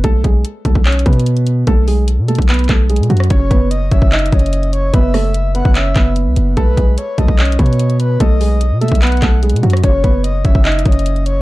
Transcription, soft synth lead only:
\new Staff \with { instrumentName = "Soft synth lead" } { \time 4/4 \key b \mixolydian \tempo 4 = 147 r1 | r1 | cis''4 dis''8 e''4 dis''4 cis''8 | e''4. fis''8 e''4 r4 |
b'4 cis''8 dis''4 cis''4 b'8 | dis''4. e''8 fis''4 r4 | cis''4 dis''8 e''4 dis''4 cis''8 | }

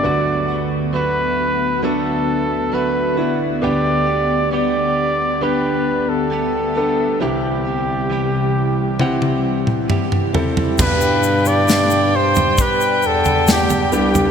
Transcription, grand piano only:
<<
  \new Staff \with { instrumentName = "Grand piano" } { \time 4/4 \key g \major \tempo 4 = 67 <b d' fis'>2 <b d' a'>4. <b d' e'>8 | <b d' g'>2 <b d' g'>4. <b d' a'>8 | <c' e' g'>2 <c' e' fis''>4. <c' e' a'>8 | <b, g d' g'>2 r4. <g b d' g'>8 | }
  \new Staff \with { instrumentName = "Grand piano" } { \clef bass \time 4/4 \key g \major <d, d>1 | <d, d>1 | <c, c>1 | g,4. r2 r8 | }
>>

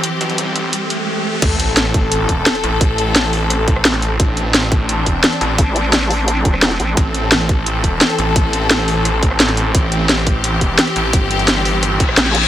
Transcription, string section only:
\new Staff \with { instrumentName = "String section" } { \time 4/4 \key a \minor \tempo 4 = 173 << { g'1 | a'1~ | a'1 | d'1~ |
d'1 | a'1~ | a'1 | g'1~ |
g'1 | } \\ { <e c'>1 | <e c'>1~ | <e c'>1~ | <e c'>1~ |
<e c'>1~ | <e c'>1~ | <e c'>1~ | <e c'>1~ |
<e c'>1 | } >> }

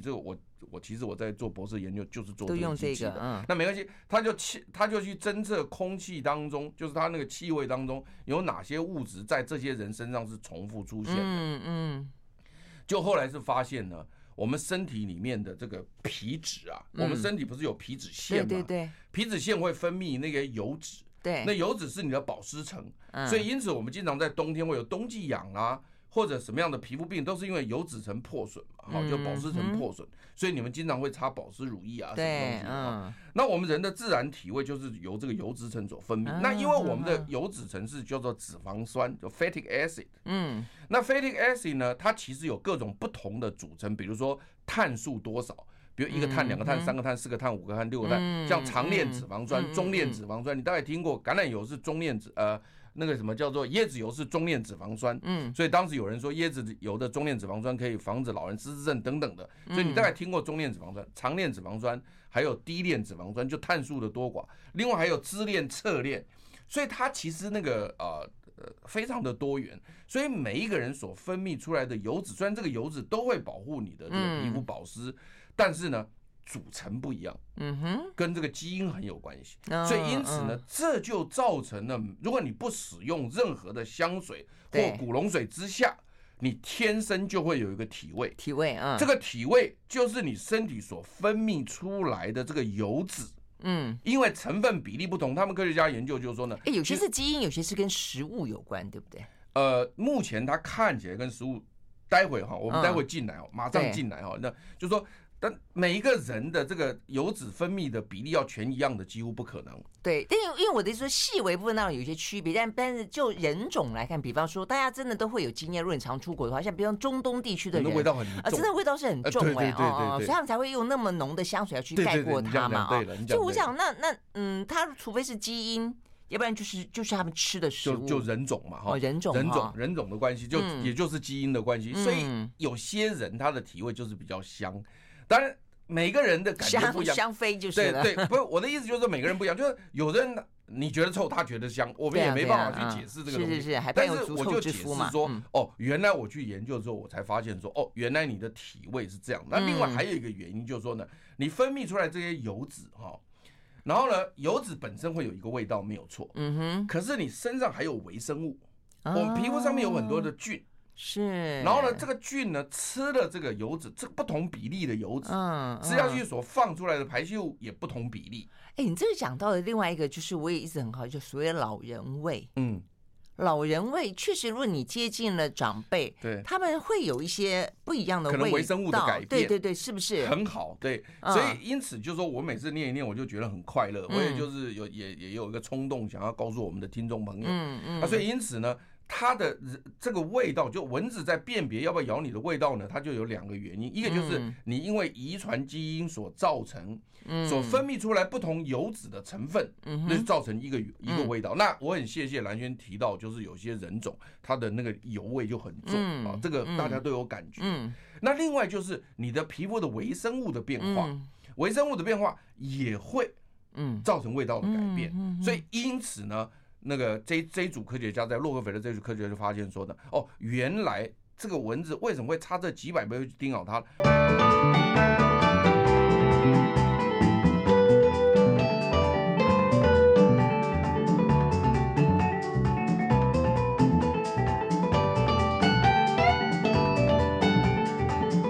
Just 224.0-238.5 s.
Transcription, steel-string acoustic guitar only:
\new Staff \with { instrumentName = "Steel-string acoustic guitar" } { \time 4/4 \key g \major \tempo 4 = 132 d''8. d''8. fis''8 e''8 d''8 d''8 g'8~ | g'2. r4 | b'8. b'8. d''8 e''8. d''4 c''16~ | c''8. b'8. d''2 r8 |
r1 | r1 | d''8. d''8. fis''8 g''8. fis''4 e''16~ | e''8. d''8. fis''2 r8 | }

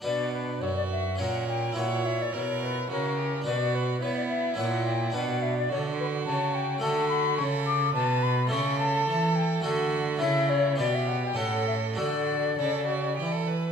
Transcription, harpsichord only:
<<
  \new Staff \with { instrumentName = "Harpsichord" } { \time 3/4 \key b \minor \tempo 4 = 106 <d' fis' b'>2 <cis' fis' cis''>4 | <e' fis' cis''>2. | <d' fis' b'>2 <cis' e' cis''>4 | <d' fis' b'>2. |
\key d \major <a fis' a'>2. | <a g' a'>2 <a fis' a'>4 | <a e' a'>4 <b g' d''>4 <cis' g' a'>4 | <d' fis' a'>2. | }
  \new Staff \with { instrumentName = "Harpsichord" } { \clef bass \time 3/4 \key b \minor b,4 fis,4 ais,4 | ais,4 b,4 cis4 | b,4 b4 ais,4 | b,4 d4 cis4 |
\key d \major d4 cis4 b,4 | cis4 e4 d4 | cis4 b,4 a,4 | d4 cis4 e4 | }
>>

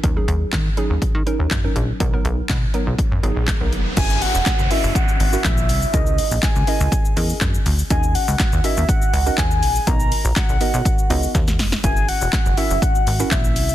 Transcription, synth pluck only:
\new Staff \with { instrumentName = "Synth pluck" } { \time 4/4 \key fis \mixolydian \tempo 4 = 122 <fis cis' dis' ais'>16 <fis cis' dis' gis'>4 r16 <fis cis' dis' gis'>8. r16 <fis cis' dis' ais'>8 r16 <fis cis' dis' ais'>8 r16 | <fis b dis' ais'>16 <fis b dis' ais'>4 r16 <fis b dis' ais'>8. r16 <fis b dis' gis'>8 r16 <fis b dis' ais'>8 r16 | <cis' e' fis' ais' e''>4~ <cis' e' fis' ais' e''>16 r16 <cis' e' fis' ais' dis''>4 r16 <cis' e' fis' ais' e''>4 r16 | <cis' e' gis' ais' dis''>4~ <cis' e' gis' ais' dis''>16 r16 <cis' e' gis' ais' dis''>8. r16 <cis' e' gis' ais' dis''>4~ <cis' e' gis' ais' dis''>16 r16 |
<cis' dis' fis' ais' dis''>4~ <cis' dis' fis' ais' dis''>16 r16 <cis' dis' fis' ais' dis''>4 r16 <cis' dis' fis' ais' dis''>4 r16 | <b dis' fis' ais' dis''>4~ <b dis' fis' ais' dis''>16 r16 <b dis' fis' ais' dis''>8. r16 <b dis' fis' ais' dis''>4~ <b dis' fis' ais' dis''>16 r16 | <cis' e' fis' ais' e''>4~ <cis' e' fis' ais' e''>16 r16 <cis' e' fis' ais' fis''>4 r16 <cis' e' fis' ais' e''>4 r16 | }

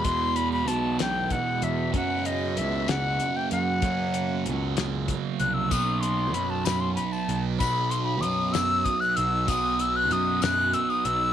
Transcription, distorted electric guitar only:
\new Staff \with { instrumentName = "Distorted electric guitar" } { \clef bass \time 6/8 \key b \major \tempo 4. = 64 <e, b, e>2. | <fis, cis fis>2. | <fis, cis fis>2. | <b, fis b>2. |
<b, fis b>2. | <b, fis b>2. | }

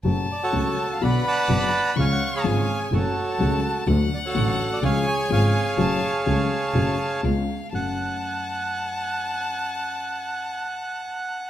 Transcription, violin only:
\new Staff \with { instrumentName = "Violin" } { \time 4/4 \key fis \minor \tempo 4 = 125 a''2 b''2 | cis'''4 gis''4 a''2 | fis''2 gis''2 | a''4 a''2 eis''4 |
a''1~ | a''1 | }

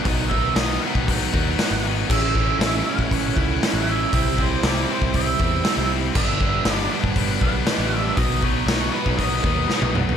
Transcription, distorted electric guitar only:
\new Staff \with { instrumentName = "Distorted electric guitar" } { \time 4/4 \key b \minor \tempo 4 = 118 <b, dis fis b dis'>8 <fis b dis'>8 <dis fis b dis'>8 <b, dis fis b dis'>8 <dis fis b dis'>8 <fis b dis'>8 <dis fis b dis'>8 <b, dis fis b dis'>8 | <a, e a cis' e'>8 <a cis' e'>8 <e a cis' e'>8 <a, e a cis' e'>8 <e a cis' e'>8 <a cis' e'>8 <e a cis' e'>8 <a, e a cis' e'>8 | <c g c' e'>8 <g c' e'>8 <c g c' e'>8 <c g c' e'>8 <c g c' e'>8 <g c' e'>8 <c g c' e'>8 <c g c' e'>8 | <g, d g b d'>8 <g b d'>8 <d g b d'>8 <g, d g b d'>8 <d g b d'>8 <g b d'>8 <d g b d'>8 <g, d g b d'>8 |
<b, fis b dis'>8 <fis b dis'>8 <b, fis b dis'>8 <b, fis b dis'>8 <b, fis b dis'>8 <fis b dis'>8 <b, fis b dis'>8 <b, fis b dis'>8 | }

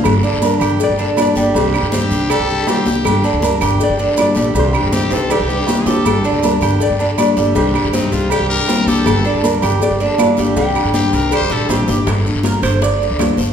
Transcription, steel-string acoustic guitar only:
\new Staff \with { instrumentName = "Steel-string acoustic guitar" } { \time 4/4 \key g \minor \tempo 4 = 160 <d g bes d' a'>8 <bes d' a'>8 <d g bes d'>4 r8 <bes d' a'>8 <d g bes d' a'>8 <bes d' a'>8 | <c ees g d' g'>8 <g d' g'>8 <c ees g d' g'>4 r8 <g d' g'>8 <c ees g d' g'>8 <g d' g'>8 | <d g bes d' a'>8 <bes d' a'>8 <d g bes d'>4 r8 <bes d' a'>8 <d g bes d' a'>8 <bes d' a'>8 | <c ees g d' g'>8 <g d' g'>8 <c ees g d' g'>4 r8 <g d' g'>8 <c ees g d' g'>8 <g d' g'>8 |
<d g bes d' a'>8 <bes d' a'>8 <d g bes d'>4 r8 <bes d' a'>8 <d g bes d' a'>8 <bes d' a'>8 | <c ees g d' g'>8 <g d' g'>8 <c ees g d' g'>4 r8 <g d' g'>8 <c ees g d' g'>8 <g d' g'>8 | <d g bes d' a'>8 <bes d' a'>8 <d g bes d'>4 r8 <bes d' a'>8 <d g bes d' a'>8 <bes d' a'>8 | <c ees g d' g'>8 <g d' g'>8 <c ees g d' g'>4 r8 <g d' g'>8 <c ees g d' g'>8 <g d' g'>8 |
<d g bes d' a'>8 <bes d' a'>8 <d g bes d' a'>4 r8 <bes d' a'>8 <d g bes d' a'>8 <bes d' a'>8 | }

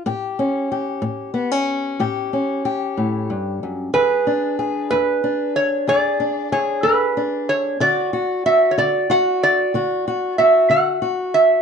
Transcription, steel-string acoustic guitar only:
\new Staff \with { instrumentName = "Steel-string acoustic guitar" } { \time 12/8 \key a \mixolydian \tempo 4. = 62 << { g'8 cis'8 g'4 b16 cis'8. g'8 cis'8 g'2 | gis'8 d'8 gis'4 d'4 gis'8 d'8 gis'4 d'4 | fis'8 fis'8 fis'4 fis'4 fis'8 fis'8 fis'4 fis'4 | } \\ { a,4 r8 a,4 r8 a,4 r8 a,8 g,8 fis,8 | e,4 r8 e,4 r8 e,4 r8 e,4 r8 | d4 r8 d4 r8 d4 r8 d4 r8 | } >> }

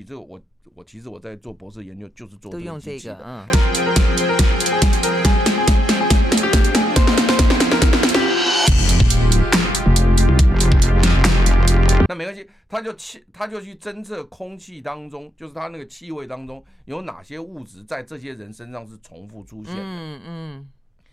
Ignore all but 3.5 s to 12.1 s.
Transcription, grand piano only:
\new Staff \with { instrumentName = "Grand piano" } { \time 4/4 \key f \minor \tempo 4 = 140 bes'8 r16 bes'8. r16 bes'8. r16 aes'8 r16 bes'8 | aes'8 r16 aes'8. r16 aes'8. r16 g'8 r16 aes'8 | c''8 r16 c''8. r16 bes'8. r16 g'16 r4 | r1 |
r1 | }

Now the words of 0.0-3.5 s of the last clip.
这个我我其实我在做博士研究就是做这个机器的。